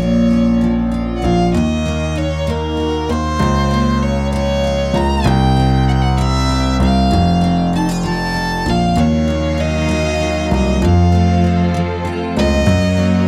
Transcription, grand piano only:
0.00 1.20 A#1 medium
1.24 1.53 A#1 medium
1.54 3.05 D#2 medium
3.09 3.38 D#2 medium
3.40 4.90 C#2 medium
4.93 5.23 C#2 medium
5.25 6.76 C2 medium
6.80 7.09 C2 medium
7.12 8.62 F1 medium
8.66 8.95 A#1 medium
8.97 10.47 D#2 medium
10.51 10.80 C2 medium
10.82 12.32 F2 medium
12.37 12.66 C#2 medium
12.67 13.28 F#2 loud

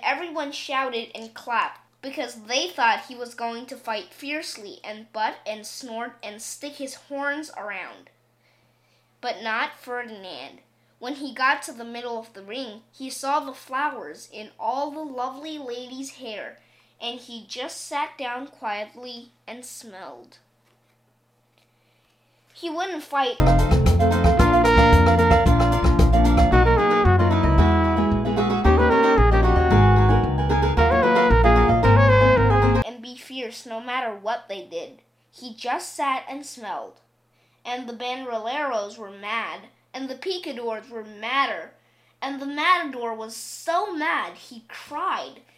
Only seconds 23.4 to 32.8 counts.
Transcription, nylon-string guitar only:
23.40 23.83 F2 medium
23.40 23.57 D#3 medium
23.40 23.58 A3 medium
23.40 23.58 C4 medium
23.70 23.94 D#3 medium
23.70 23.94 A3 medium
23.70 23.94 C4 medium
23.85 24.36 C3 medium
24.00 24.35 D#3 medium
24.00 24.35 A3 medium
24.00 24.35 C4 medium
24.38 24.89 A#2 medium
24.38 24.75 F3 medium
24.38 24.75 A#3 medium
24.38 24.75 D4 medium
24.77 25.14 F3 medium
24.77 25.14 A#3 medium
24.77 25.14 D4 medium
24.92 25.43 F2 medium
25.18 25.34 F3 medium
25.18 25.34 A#3 medium
25.18 25.35 D4 medium
25.45 25.96 A#2 medium
25.45 25.70 F3 medium
25.45 25.71 A#3 medium
25.45 25.71 D4 medium
25.83 26.07 F3 medium
25.83 26.07 A#3 medium
25.83 26.07 D4 medium
25.98 26.49 F2 medium
26.13 26.48 F3 medium
26.13 26.48 A#3 medium
26.13 26.48 D4 medium
26.52 27.03 B2 medium
26.52 26.60 F#3 medium
26.52 26.60 A#3 medium
26.52 26.61 D#4 medium
26.66 26.75 F#3 medium
26.66 26.75 A#3 medium
26.66 26.75 D#4 medium
26.78 27.14 F#3 medium
26.78 27.14 A#3 medium
26.78 27.14 D#4 medium
27.06 27.56 F#2 medium
27.19 27.55 F#3 medium
27.19 27.55 A#3 medium
27.19 27.55 D#4 medium
27.59 28.09 E3 medium
27.59 27.94 G#3 medium
27.59 27.94 B3 medium
27.59 27.95 F#4 medium
27.97 28.20 G#3 medium
27.97 28.20 B3 medium
27.97 28.20 F#4 medium
28.25 28.34 G#3 medium
28.25 28.34 B3 medium
28.25 28.34 F#4 medium
28.38 28.62 G#3 medium
28.38 28.63 B3 medium
28.38 28.63 F#4 medium
28.65 29.15 D#3 medium
28.65 28.74 A#3 medium
28.65 28.74 C#4 soft
28.65 28.74 G4 medium
28.79 28.87 A#3 medium
28.79 28.88 C#4 medium
28.79 28.88 G4 medium
28.91 29.16 A#3 medium
28.91 29.16 C#4 medium
28.91 29.16 G4 medium
29.18 29.69 A#2 medium
29.32 29.67 A#3 medium
29.32 29.67 C#4 medium
29.32 29.67 G4 medium
29.71 30.21 G#3 medium
29.71 30.06 B3 medium
29.71 30.07 D#4 medium
29.71 30.07 A#4 medium
30.09 30.46 B3 medium
30.09 30.46 D#4 medium
30.09 30.46 A#4 medium
30.24 30.75 D#3 medium
30.50 30.67 B3 medium
30.50 30.68 D#4 medium
30.50 30.68 A#4 medium
30.77 31.28 D#3 medium
30.77 30.86 F#3 medium
30.77 30.87 A#3 medium
30.77 30.87 F4 medium
30.91 31.00 F#3 medium
30.91 31.00 A#3 medium
30.91 31.00 F4 medium
31.03 31.28 F#3 medium
31.03 31.28 A#3 medium
31.03 31.29 F4 medium
31.30 31.81 A#2 medium
31.43 31.79 F#3 medium
31.43 31.79 A#3 medium
31.43 31.80 F4 medium
31.83 32.34 G#2 medium
31.83 32.08 D#3 medium
31.83 32.08 A#3 medium
31.83 32.09 C4 medium
32.21 32.35 D#3 medium
32.21 32.58 A#3 medium
32.21 32.58 C4 medium
32.36 32.61 D#3 medium
32.62 32.80 D#3 medium
32.62 32.80 A#3 medium
32.62 32.80 C4 medium

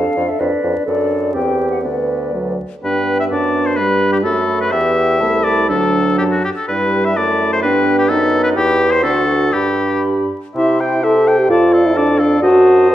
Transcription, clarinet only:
0.00 0.41 A4 soft
0.40 0.86 B4 medium
0.86 1.35 A4 soft
1.34 1.82 G4 soft
1.83 2.57 B4 soft
2.83 3.27 D4 soft
3.30 4.25 D4 soft
4.23 4.74 F#4 soft
4.72 5.22 G4 soft
5.20 5.44 E4 soft
5.44 5.71 E4 soft
5.69 6.43 D4 soft
6.68 7.66 E4 soft
7.64 8.09 D4 soft
8.10 8.57 D#4 soft
8.56 9.04 E4 soft
9.03 9.26 F#4 medium
9.27 9.52 F#4 soft
9.53 10.29 G4 soft
10.55 10.81 G4 soft
10.80 11.05 C5 soft
11.04 11.28 G4 soft
11.26 11.49 C5 soft
11.50 11.75 A4 soft
11.73 11.98 D5 soft
11.96 12.22 A4 soft
12.20 12.42 D5 soft
12.43 12.94 C5 soft

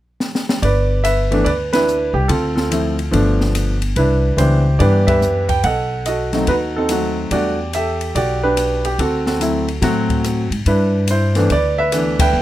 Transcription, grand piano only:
0.62 1.04 B4 medium
0.62 1.05 D5 medium
1.04 1.45 B4 medium
1.04 1.47 E5 medium
1.31 1.44 E3 medium
1.31 1.45 A3 medium
1.31 1.45 B3 medium
1.31 1.45 D4 medium
1.45 1.71 B4 medium
1.45 1.51 D5 medium
1.73 2.26 D4 medium
1.73 2.26 E4 medium
1.73 2.12 B4 loud
2.14 2.28 G4 medium
2.28 2.55 C4 medium
2.28 2.55 F4 medium
2.28 2.54 A4 medium
2.56 2.70 C4 soft
2.56 3.36 F4 soft
2.56 3.36 A4 medium
2.71 2.96 F3 medium
2.71 2.96 A3 medium
2.71 2.96 C4 medium
2.71 2.97 E4 medium
3.11 3.76 F3 medium
3.11 3.76 A3 medium
3.11 3.76 B3 medium
3.11 3.77 D4 medium
3.97 4.38 D4 medium
3.97 4.38 E4 medium
3.97 4.40 B4 medium
4.37 4.62 E3 medium
4.37 4.63 G3 soft
4.37 4.63 B3 soft
4.37 4.63 D4 medium
4.37 5.19 E4 medium
4.37 4.80 G4 medium
4.37 4.81 C5 medium
4.79 5.44 E3 medium
4.79 5.44 G3 medium
4.79 5.44 B3 medium
4.79 5.45 D4 medium
4.79 5.07 G4 medium
4.79 5.07 B4 medium
4.79 5.08 D5 medium
5.07 5.60 G4 medium
5.07 5.61 B4 medium
5.07 5.46 E5 medium
5.49 5.63 G5 medium
5.64 6.06 A4 medium
5.64 6.05 D#5 medium
5.64 6.07 F#5 loud
6.06 6.48 F#4 medium
6.06 6.75 A4 medium
6.06 6.45 D#5 medium
6.33 6.46 F#3 medium
6.33 6.46 A3 medium
6.33 6.47 C4 medium
6.33 6.47 D#4 medium
6.48 6.76 D#4 medium
6.48 6.90 F#4 medium
6.48 6.54 B4 medium
6.76 6.89 C4 medium
6.76 7.29 D#4 medium
6.76 7.15 A4 medium
6.90 7.31 F#3 medium
6.90 7.30 A3 soft
6.90 7.32 C4 soft
6.90 7.31 F#4 medium
7.31 7.56 G3 medium
7.31 7.56 A3 medium
7.31 7.56 D4 medium
7.31 7.57 F#4 medium
7.31 7.74 G4 medium
7.31 7.71 D5 medium
7.75 8.15 G4 medium
7.75 8.54 A4 medium
7.75 8.13 E5 medium
8.15 8.96 F#4 medium
8.15 8.42 G4 medium
8.15 8.41 D5 medium
8.43 8.96 D4 medium
8.43 8.84 G4 medium
8.43 8.82 B4 medium
8.85 8.98 G4 medium
9.00 9.25 C4 medium
9.00 9.25 F#4 medium
9.00 9.25 A4 medium
9.27 9.40 C4 medium
9.27 9.82 F#4 soft
9.27 10.06 A4 medium
9.40 9.65 F#3 medium
9.40 9.65 A3 medium
9.40 9.65 C4 soft
9.40 9.66 E4 medium
9.82 10.46 F#3 medium
9.82 10.46 A3 medium
9.82 10.47 C4 medium
9.82 10.47 F#4 medium
10.67 11.36 D4 medium
10.67 11.09 E4 medium
10.67 11.06 B4 medium
11.10 11.89 E4 medium
11.10 11.53 C5 medium
11.36 11.49 E3 medium
11.36 11.49 A3 medium
11.36 11.49 B3 medium
11.36 11.50 D4 medium
11.52 11.78 B4 medium
11.52 11.77 D5 medium
11.78 12.20 B4 medium
11.78 12.20 E5 loud
11.92 12.41 E3 medium
11.92 12.41 A3 medium
11.92 12.41 B3 medium
11.92 12.41 D4 medium
12.20 12.41 B4 medium
12.20 12.41 E5 medium
12.20 12.41 G5 loud

